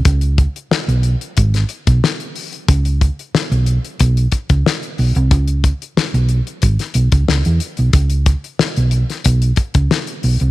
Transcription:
<<
  \new Staff \with { instrumentName = "Fingered electric bass" } { \clef bass \time 4/4 \key cis \minor \tempo 4 = 91 cis,8. r8 b,,8 r16 gis,,8 r16 b,,16 r4 | cis,8. r8 b,,8 r16 b,,8 r16 cis,16 r8 b,,16 bis,,16 | cis,8. r8 b,,8 r16 gis,,16 r16 b,,16 cis,16 cis,16 e,16 r16 b,,16 | cis,8. r8 b,,8 r16 b,,8 r16 cis,16 r8 b,,16 bis,,16 | }
  \new DrumStaff \with { instrumentName = "Drums" } \drummode { \time 4/4 <hh bd>16 hh16 <hh bd>16 hh16 sn16 hh16 hh16 hh16 <hh bd>16 <hh sn>16 hh16 <hh bd>16 sn16 hh16 hho16 hh16 | <hh bd>16 hh16 <hh bd>16 hh16 sn16 hh16 hh16 hh16 <hh bd>16 hh16 <hh bd>16 <hh bd>16 sn16 hh16 hho16 hh16 | <hh bd>16 hh16 <hh bd>16 hh16 sn16 hh16 hh16 hh16 <hh bd>16 <hh sn>16 hh16 <hh bd>16 sn16 hh16 hh16 hh16 | <hh bd>16 hh16 <hh bd>16 hh16 sn16 hh16 hh16 <hh sn>16 <hh bd>16 hh16 <hh bd>16 <hh bd>16 sn16 hh16 hho16 hh16 | }
>>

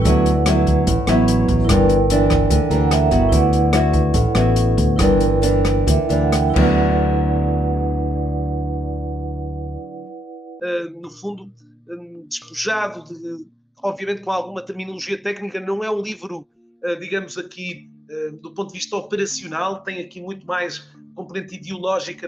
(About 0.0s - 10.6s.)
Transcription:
<<
  \new Staff \with { instrumentName = "Vibraphone" } { \time 4/4 \key d \major \tempo 4 = 140 << { r1 | r2 r8 bes''16 fis''16 e''4 | r1 | r4. d''8 e''8. fis''16 g''8 r8 |
r1 | r1 | } \\ { <e' b' d'' fis''>1 | <e' bes' d'' g''>1 | <e' b' d'' fis''>1 | <e' bes' d'' g''>2.~ <e' bes' d'' g''>8 <e' b' d'' fis''>8~ |
<e' b' d'' fis''>1~ | <e' b' d'' fis''>1 | } >> }
  \new Staff \with { instrumentName = "Nylon-string guitar" } { \time 4/4 \key d \major << { <fis b e'>8 r8 <fis b e'>4 r8 <fis b e'>4. | <e bes d'>8 r8 <e bes d'>4. <e bes d'>4 <b e' fis'>8~ | <b e' fis'>4 <b e' fis'>4 r8 <b e' fis'>4. | <e bes d'>4 <e bes d'>4. <e bes d'>4 <d fis b e'>8~ |
<d fis b e'>1~ | <d fis b e'>1 | } \\ { d2 a,2 | g,2 d2 | d2 a,2 | g,2 d4. r8 |
r1 | r1 | } >> }
  \new Staff \with { instrumentName = "Fingered electric bass" } { \clef bass \time 4/4 \key d \major d,2 a,,16 r16 a,,4 a,,8 | g,,2 d,16 r16 d,4 g,,8 | d,2 a,,16 r16 a,,4 d,8 | g,,2 d,16 r16 d,4 d,8~ |
d,1~ | d,1 | }
  \new DrumStaff \with { instrumentName = "Drums" } \drummode { \time 4/4 <hh bd>8 hh8 <hh ss>8 <hh bd>8 <hh bd>8 <hh ss>8 hh8 <hh bd>8 | <hh bd ss>8 hh8 hh8 <hh bd ss>8 <hh bd>8 hh8 <hh ss>8 <hh bd>8 | <hh bd>8 hh8 <hh ss>8 <hh bd>8 <hh bd>8 <hh ss>8 hh8 <hh bd>8 | <hh bd ss>8 hh8 hh8 <hh ss>8 <hh bd>8 hh8 <hh ss>8 <cymc bd>8 |
r4 r4 r4 r4 | r4 r4 r4 r4 | }
>>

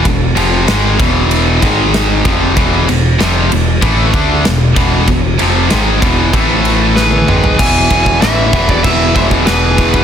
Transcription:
<<
  \new Staff \with { instrumentName = "Lead electric guitar" } { \time 4/4 \tempo 4 = 96 r1 | r1 | r2. b'4 | gis''4 e''8. d''16 e''8 e''8 b'4 | }
  \new Staff \with { instrumentName = "Lead electric guitar" } { \time 4/4 r1 | r1 | r2. gis'4 | e''4 b'8. b'16 b'8 c''8 gis'4 | }
  \new Staff \with { instrumentName = "Distorted electric guitar" } { \clef bass \time 4/4 <e, b,>8 <f, c f>8 <gis, dis gis>8 <e, b, e>4 <gis, dis gis>4 <f, c f>8 | <e, b, e>8 <e, b,>8 <f, c f>8 <e, b,>8 <a, e a>8 <d a d'>8 <e, b,>8 <e, b, e>8 | <e, b,>8 <f, c f>8 <gis, dis gis>8 <e, b, e>8 <a, e a>4. <gis, dis gis>8 | <e, b, e>8 <e, b, e>8 <e, b, e>8 <e, b, e>8 <e, b, e>8 <e, b, e>8 <e, b, e>8 <e, b, e>8 | }
  \new Staff \with { instrumentName = "Distorted electric guitar" } { \clef bass \time 4/4 <e, b,>8 <f, c f>8 <gis, dis gis>8 <e, b, e>4 <gis, dis gis>4 <f, c f>8 | <e, b, e>8 <e, b,>8 <f, c f>8 <e, b,>8 <a, e a>8 <d a d'>8 <e, b,>8 <e, b, e>8 | <e, b,>8 <f, c f>8 <gis, dis gis>8 <e, b, e>8 <a, e a>4. <gis, dis gis>8 | <e, b, e>8 <e, b, e>8 <e, b, e>8 <e, b, e>8 <e, b, e>8 <e, b, e>8 <e, b, e>8 <e, b, e>8 | }
  \new Staff \with { instrumentName = "Picked electric bass" } { \clef bass \time 4/4 e,,8 f,,8 gis,,8 e,,4 gis,,4 f,,8 | e,,8 e,,8 f,,8 e,,8 a,,8 d,8 e,,8 e,,8 | e,,8 f,,8 gis,,8 e,,8 a,,4. gis,,8 | e,,8 e,,8 a,,8 e,,8 e,,8 e,,8 e,,4 | }
  \new DrumStaff \with { instrumentName = "Drums" } \drummode { \time 4/4 <bd cymr>8 cymr8 <cymr sn>8 <bd cymr>8 cymr8 <bd cymr>8 <cymr sn>8 <bd cymr>8 | <bd cymr>8 cymr8 <cymr sn>8 cymr8 <bd cymr>8 <bd cymr>8 <cymr sn>8 <bd cymr>8 | <bd cymr>8 cymr8 <cymr sn>8 <bd cymr>8 <bd cymr>8 cymr8 sn16 tommh16 toml16 tomfh16 | <cymc bd>8 <cymc bd>16 bd16 <cymc sn>8 <cymc bd>16 bd16 <cymc bd>8 <cymc bd>16 bd16 <cymc sn>8 <cymc bd>16 bd16 | }
>>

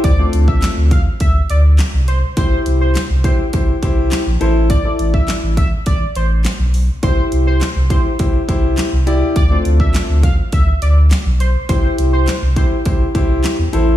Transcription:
<<
  \new Staff \with { instrumentName = "Analog synth lead" } { \time 4/4 \key c \major \tempo 4 = 103 d''8 r16 e''8 r16 f''16 r16 e''8 d''16 r8. c''16 r16 | c''8 r16 c''8 r16 c''16 r2 r16 | d''8 r16 e''8 r16 e''16 r16 d''8 c''16 r4 r16 | c''8 r16 c''8 r16 c''16 r2 r16 |
d''8 r16 e''8 r16 f''16 r16 e''8 d''16 r8. c''16 r16 | c''8 r16 c''8 r16 c''16 r2 r16 | }
  \new Staff \with { instrumentName = "Grand piano" } { \time 4/4 \key c \major r16 <a c' d' f' c''>4~ <a c' d' f' c''>16 r2 r8 | <e' g' c''>4 r8 <e' g' c''>16 r16 <e' g' c''>16 r16 <e' g' c''>8. r16 <e' a' c''>8 | r16 <e' a' d''>4~ <e' a' d''>16 r2 r8 | <e' g' c''>4 r8 <e' g' c''>16 r16 <e' g' c''>16 r16 <e' g' c''>8. r16 <e' g' d''>8 |
r16 <a c' d' f' c''>4~ <a c' d' f' c''>16 r2 r8 | <e' g' c''>4 r8 <e' g' c''>16 r16 <e' g' c''>16 r16 <e' g' c''>8. r16 <e' a' c''>8 | }
  \new Staff \with { instrumentName = "Sub bass" } { \clef bass \time 4/4 \key c \major d,8 d,8. d,8. d,8 d,8. c,8. | c,8 c,8. c,8. c,8 c,8. bes,,16 a,,8~ | a,,8 a,,8. a,,8. a,,8 a,,8. b,,8. | c,8 c,8. c,8. c,8 c,8. c,8. |
d,8 d,8. d,8. d,8 d,8. b,,8. | c,8 c,8. c,8. c,8 c,8. e,16 a,,8 | }
  \new DrumStaff \with { instrumentName = "Drums" } \drummode { \time 4/4 <hh bd>8 hh16 bd16 <hc hh sn>8 <hh bd>8 <hh bd>8 hh8 <hc hh sn>8 hh8 | <hh bd>8 hh8 <hc hh sn>8 <hh bd>8 <hh bd>8 <hh bd>8 <hc hh sn>8 hh8 | <hh bd>8 hh16 bd16 <hc hh sn>8 <hh bd>8 <hh bd>8 hh8 <hc hh sn>8 hho8 | <hh bd>8 hh8 <hc hh sn>8 <hh bd>8 <hh bd>8 <hh bd>8 <hc hh sn>8 hh8 |
<hh bd>8 hh16 bd16 <hc hh sn>8 <hh bd>8 <hh bd>8 hh8 <hc hh sn>8 hh8 | <hh bd>8 hh8 <hc hh sn>8 <hh bd>8 <hh bd>8 <hh bd>8 <hc hh sn>8 hh8 | }
>>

